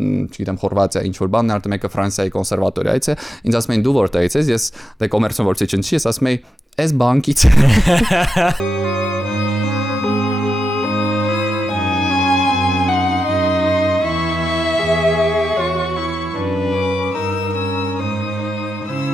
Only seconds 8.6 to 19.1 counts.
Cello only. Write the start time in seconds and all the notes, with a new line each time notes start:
Already playing: G2
9.24 G#2
10.04 G#2
10.84 G#2
11.70 F#2
12.48 F#2
13.25 F#2
14.03 E2
14.79 E2
15.57 E2
16.35 F#2
17.14 G2
17.98 G#2
18.86 C#3